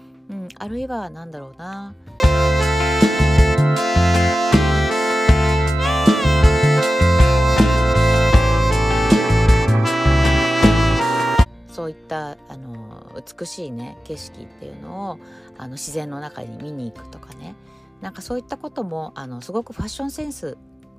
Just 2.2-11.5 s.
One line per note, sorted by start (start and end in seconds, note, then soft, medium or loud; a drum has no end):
2.20 8.29 A3 medium
2.20 2.47 A3 medium
2.20 8.30 C4 medium
2.20 2.47 C4 medium
2.20 2.63 C5 loud
2.20 8.30 E5 medium
2.20 kick loud
2.24 3.00 D2 loud
2.24 2.47 F4 medium
2.24 8.31 F4 medium
2.24 closed hi-hat medium
2.61 3.37 A4 loud
2.61 muted clean electric guitar stroke soft
2.61 closed hi-hat medium
2.80 2.99 C4 soft
2.80 3.00 F4 soft
3.00 muted clean electric guitar stroke soft
3.00 snare loud
3.00 closed hi-hat medium
3.19 3.50 D2 medium
3.19 muted clean electric guitar stroke soft
3.19 snare soft
3.19 closed hi-hat soft
3.38 3.54 A4 medium
3.38 kick medium
3.38 closed hi-hat medium
3.58 3.73 D3 medium
3.58 closed hi-hat soft
3.76 4.54 F4 loud
3.76 closed hi-hat medium
3.96 4.26 F2 medium
3.96 muted clean electric guitar stroke soft
4.14 4.34 A3 medium
4.14 4.34 C4 medium
4.14 4.33 F4 medium
4.14 closed hi-hat soft
4.34 muted clean electric guitar stroke soft
4.52 4.83 D2 medium
4.52 4.72 A3 medium
4.52 4.72 C4 medium
4.52 4.70 F4 medium
4.52 4.92 G4 medium
4.52 snare loud
4.52 closed hi-hat medium
4.72 muted clean electric guitar stroke soft
4.72 snare soft
4.90 5.67 A4 medium
4.90 muted clean electric guitar stroke soft
4.90 open hi-hat medium
5.10 muted clean electric guitar stroke soft
5.10 closed hi-hat soft
5.29 6.05 D2 medium
5.29 5.52 A3 medium
5.29 5.52 C4 medium
5.29 5.53 F4 medium
5.29 kick loud
5.29 closed hi-hat medium
5.49 closed hi-hat soft
5.66 muted clean electric guitar stroke soft
5.66 closed hi-hat medium
5.80 6.26 D5 loud
5.85 6.04 C4 soft
5.85 6.05 F4 soft
6.04 muted clean electric guitar stroke soft
6.04 snare loud
6.04 closed hi-hat medium
6.24 6.55 D2 medium
6.24 6.44 C5 loud
6.24 muted clean electric guitar stroke soft
6.43 6.82 A4 medium
6.43 kick medium
6.43 closed hi-hat medium
6.63 6.78 D3 medium
6.63 closed hi-hat soft
6.80 7.94 C5 medium
6.80 closed hi-hat medium
7.00 7.16 F2 medium
7.00 muted clean electric guitar stroke soft
7.00 closed hi-hat soft
7.19 7.54 C2 medium
7.19 7.39 A3 medium
7.19 7.38 C4 medium
7.19 7.37 F4 medium
7.19 kick medium
7.19 closed hi-hat medium
7.38 muted clean electric guitar stroke soft
7.57 7.92 B1 medium
7.57 7.77 A3 medium
7.57 7.76 C4 medium
7.57 7.75 F4 medium
7.57 snare loud
7.57 closed hi-hat medium
7.76 muted clean electric guitar stroke soft
7.76 closed hi-hat soft
7.94 8.30 A1 medium
7.94 8.72 C5 loud
7.94 muted clean electric guitar stroke soft
7.94 open hi-hat medium
8.14 muted clean electric guitar stroke soft
8.14 closed hi-hat soft
8.32 9.11 A1 medium
8.32 11.34 B2 medium
8.32 8.57 E3 medium
8.32 8.57 A3 medium
8.32 11.35 C#4 medium
8.32 8.57 C#4 medium
8.32 11.35 E4 medium
8.32 8.57 G4 medium
8.32 11.36 G4 medium
8.32 kick loud
8.32 closed hi-hat medium
8.71 9.47 A4 loud
8.71 muted clean electric guitar stroke soft
8.71 closed hi-hat medium
8.90 9.09 A3 soft
8.90 9.09 C#4 soft
8.90 9.10 G4 soft
9.09 muted clean electric guitar stroke soft
9.09 snare loud
9.09 closed hi-hat medium
9.29 9.60 A1 medium
9.29 muted clean electric guitar stroke soft
9.29 closed hi-hat soft
9.48 9.64 A4 medium
9.48 kick medium
9.48 closed hi-hat medium
9.68 9.83 A2 medium
9.68 closed hi-hat soft
9.86 11.02 E4 medium
9.86 closed hi-hat medium
10.05 10.36 C#2 medium
10.05 muted clean electric guitar stroke soft
10.24 10.44 E3 medium
10.24 10.43 A3 medium
10.24 10.43 C#4 medium
10.24 10.43 G4 medium
10.24 closed hi-hat medium
10.44 muted clean electric guitar stroke soft
10.62 10.93 A1 medium
10.62 10.82 E3 medium
10.62 10.82 A3 medium
10.62 10.81 C#4 medium
10.62 10.81 G4 medium
10.62 snare loud
10.62 closed hi-hat medium
10.82 muted clean electric guitar stroke soft
11.01 11.46 A#4 loud
11.01 muted clean electric guitar stroke soft
11.01 open hi-hat medium
11.20 muted clean electric guitar stroke soft
11.20 closed hi-hat soft
11.38 11.46 G1 loud
11.38 11.46 F3 medium
11.38 11.46 A#3 medium
11.38 11.46 D4 medium
11.38 11.46 F4 medium
11.38 11.46 A#4 medium
11.38 kick loud
11.38 closed hi-hat medium